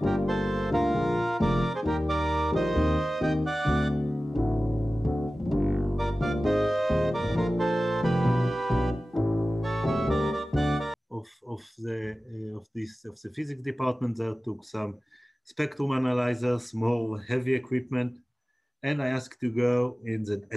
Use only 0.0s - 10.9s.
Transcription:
<<
  \new Staff \with { instrumentName = "Bandoneon" } { \time 4/4 \key g \minor \tempo 4 = 132 <g' bes'>8 <a' c''>4 <f' bes'>4. <bes' d''>8. <aes' c''>16 | <g' bes'>8 <bes' d''>4 <c'' ees''>4. <ees'' g''>8 <d'' fis''>8~ | <d'' fis''>8 r2. r8 | r4 <bes' d''>8 <d'' f''>8 <c'' ees''>4. <bes' d''>8 |
<f' bes'>8 <a' c''>4 <g' b'>2 r8 | r4 <a' cis''>8 <cis'' e''>8 <bes' d''>8 <bes' d''>8 <d'' fis''>8 <bes' d''>8 | }
  \new Staff \with { instrumentName = "Grand piano" } { \clef bass \time 4/4 \key g \minor <g,, g, d g bes f'>4. <d, d g bes f'>8 <bes,, bes, d aes bes f'>8 r8 <f,, f, d aes bes f'>8 r8 | <ees, ees g bes g'>4. <bes,, bes, ees g bes g'>8 <ees, ees bes c' g'>8 r8 <ees, ees bes c' g'>8 r8 | <d, d a c' fis'>4. <a,, a, d a c' fis'>4. <d, d a c' fis'>8 r32 e,32 f,32 fis,32 | <g,, g, d g bes f'>4. <d, d g bes f'>8 <aes,, aes, ees aes c' aes'>8 r8 <ees,, ees, ees aes c' aes'>8 r32 g,,32 aes,,32 a,,32 |
<bes,, bes, f bes d' a'>4. <f,, f, f bes d' a'>8 <b,, b, f b d' g'>8 r8 <b,, b, f b d' g'>8 r8 | <a,, a, e a cis' g'>4. <e,, e, e a cis' g'>8 <d, d g bes g'>8 r8 <d, d a c' fis'>8 r8 | }
  \new Staff \with { instrumentName = "Upright bass" } { \clef bass \time 4/4 \key g \minor g,,4~ g,,16. r32 d,16. r32 bes,,16. r8 r32 f,,16. r8 r32 | ees,4~ ees,16. r32 bes,,16. r32 ees,16. r8 r32 ees,16. r8 r32 | d,4~ d,16. r32 a,,4~ a,,16. r32 d,16. r16 e,,32 f,,32 fis,,32 | g,,4~ g,,16. r32 d,16. r32 aes,,16. r8 r32 ees,16. r16 g,,32 aes,,32 a,,32 |
bes,,4~ bes,,16. r32 f,,16. r32 b,,16. r8 r32 b,,16. r8 r32 | a,,4~ a,,16. r32 e,,16. r32 d,16. r8 r32 d,16. r8 r32 | }
>>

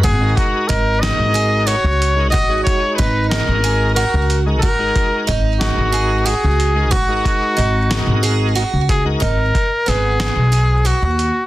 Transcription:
<<
  \new Staff \with { instrumentName = "Trumpet" } { \time 7/8 \key dis \phrygian \tempo 4 = 92 gis'8 fis'8 ais'8 dis''4 cis''4 | dis''8 cis''8 b'8 ais'4 ais'8. r16 | ais'4 r8 fis'4 gis'4 | fis'2~ fis'8 r8 gis'8 |
ais'4 gis'4. fis'4 | }
  \new Staff \with { instrumentName = "Twelve-string acoustic guitar" } { \time 7/8 \key dis \phrygian fis'4 dis'4 gis'8 fis'4 | fis'4 dis'4 gis'8 fis'4 | fis'4 dis'4 gis'8 fis'4 | fis'4 dis'4 gis'8 fis'4 |
dis'4 b4 gis'8 fis'4 | }
  \new Staff \with { instrumentName = "Tonewheel organ" } { \time 7/8 \key dis \phrygian r16 <gis dis' fis' ais'>8. r8 <gis dis' fis' ais'>4 r8. <gis dis' fis' ais'>16 | r16 <gis dis' fis' cis''>8. r8 <gis dis' fis' ais'>4 r8. <gis dis' fis' ais'>16 | r16 <gis dis' fis' ais'>8. r8 <gis dis' fis' ais'>4 r8. <gis dis' fis' ais'>16 | r16 <gis dis' fis' ais'>8. r8 <gis dis' fis' ais'>4 r8. <gis dis' fis' ais'>16 |
r2. r8 | }
  \new Staff \with { instrumentName = "Upright bass" } { \clef bass \time 7/8 \key dis \phrygian gis,,8 r8 gis,,8. gis,,4 cis,8. | gis,,8 r8 gis,,8. gis,,4 cis,8. | gis,,8 r8 gis,,8. gis,,4 cis,8. | gis,,8 r8 gis,,8. gis,,4 cis,8. |
gis,,8 r8 gis,,8. b,,4 dis,8 r16 | }
  \new DrumStaff \with { instrumentName = "Drums" } \drummode { \time 7/8 <hh bd>8 <hh bd>8 <hh bd>8 <hh sn>8 hh8 hh8 hh8 | <hh bd>8 <hh bd>8 <hh bd>8 <hh sn>8 hh8 hh8 hh8 | <hh bd>8 <hh bd>8 <hh bd>8 <hh sn>8 hh8 hh8 hh8 | <hh bd>8 <hh bd>8 hh8 <hh sn>8 hh8 hh8 <hh bd>8 |
<hh bd>8 <hh bd>8 <hh sn>8 <hh sn>8 hh8 hh8 hh8 | }
>>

